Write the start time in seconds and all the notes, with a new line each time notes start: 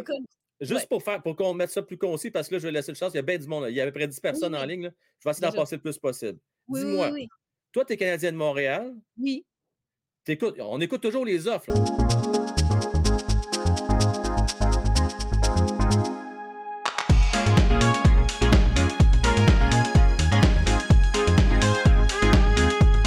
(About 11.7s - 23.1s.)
Already playing: G#3 A#3 C#4 F4 G#4 G#5 G#6
11.75 G#2, shaker
11.86 shaker
11.98 A#1 G#3 A#3 C#4 F4 G#4, shaker
12.09 A#2, shaker
12.23 shaker
12.33 G#3 A#3 C#4 F4 G#4, shaker
12.47 shaker
12.57 D#2, shaker
12.70 G#2 G#3 A#3 C#4 F4 G#4, shaker
12.81 shaker
12.94 D#2, shaker
13.04 G#1 G#3 C4 D#4 F4 G#4, shaker
13.19 shaker
13.28 G#1, shaker
13.42 shaker
13.52 G#3 C4 D#4 F4 G#4, shaker
13.65 F2, shaker
13.77 shaker
13.89 G#1 G#3 C4 D#4 F4 G#4, shaker
14.00 G#2, shaker
14.14 shaker
14.24 G#1 G#3 C4 D#4 F4 G#4, shaker
14.37 G#1, shaker
14.48 shaker
14.61 G#1 G#3 C4 D#4 F4 G#4, shaker
14.72 shaker
14.84 G#1, shaker
14.95 D#2 G#3 C4 D#4 F4 G#4, shaker
15.09 shaker
15.19 G#1, shaker
15.32 G#1, shaker
15.42 G#3 C4 D#4 F4 G#4, shaker
15.56 F2, shaker
15.68 shaker
15.79 G#1 G#3 C4 D#4 F4 G#4, shaker
15.90 G#2, shaker
16.05 shaker
16.86 clap
16.99 clap
17.09 A#1 G#5 G#6, kick, closed hi-hat, crash
17.23 closed hi-hat
17.33 G#3 A#3 C#4 F4 G#4, open hi-hat
17.46 G#2, closed hi-hat
17.57 kick, snare, closed hi-hat
17.70 A#1 G#3 A#3 C#4 F4 G#4
17.81 A#2 C#5, open hi-hat
17.94 closed hi-hat
18.04 A#1 G#3 A#3 C#4 F4 G#4, kick, closed hi-hat
18.18 A#1
18.29 open hi-hat
18.41 A#1 G#3 A#3 C#4 F4 G#4, closed hi-hat
18.52 kick, snare, closed hi-hat
18.65 A#1
18.76 F2 G#3 A#3 C#4 F4 G#4, open hi-hat
18.90 closed hi-hat
19.00 A#1, kick, closed hi-hat
19.13 A#1, closed hi-hat
19.23 G#3 A#3 C#4 F4 G#4 A#4, open hi-hat
19.37 G#2, closed hi-hat
19.48 kick, snare, closed hi-hat
19.60 A#1 G#3 A#3 C#4 F4 G#4
19.71 A#2, open hi-hat
19.85 closed hi-hat
19.95 G#3 A#3 C#4 F4 G#4, kick, closed hi-hat
20.19 D#2, open hi-hat
20.32 G#2 G#3 A#3 C#4 F4 G#4, closed hi-hat
20.43 kick, snare, closed hi-hat
20.56 D#2
20.66 G#1 G#3 C4 D#4 F4 G#4, open hi-hat
20.80 closed hi-hat
20.90 G#1, kick, closed hi-hat
21.04 closed hi-hat
21.14 G#3 C4 D#4 F4 G#4, open hi-hat
21.27 F2, closed hi-hat
21.38 kick, snare, closed hi-hat
21.50 G#1 G#3 C4 D#4 F4 G#4
21.62 G#2 C5, open hi-hat
21.75 closed hi-hat
21.85 G#1 G#3 C4 D#4 F4 G#4, kick, closed hi-hat
21.99 G#1
22.09 G#4, open hi-hat
22.22 G#1 G#3 C4 D#4 F4 G#4, closed hi-hat
22.33 G#4, kick, snare, closed hi-hat
22.46 G#1
22.56 D#2 G#3 C4 D#4 F4 G#4, open hi-hat
22.70 closed hi-hat
22.81 G#1, kick, closed hi-hat
22.94 G#1, closed hi-hat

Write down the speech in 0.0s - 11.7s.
Comme, Juste Ouais. pour faire pour qu'on mette ça plus concis, parce que là, je vais laisser le chance. Il y a bien du monde. là. Il y a à peu près 10 personnes oui. en ligne. là. Je vais essayer d'en passer le plus possible. oui, Dis-moi, oui, toi, tu es Canadien de Montréal. Oui. T'écoutes- on écoute toujours les offres.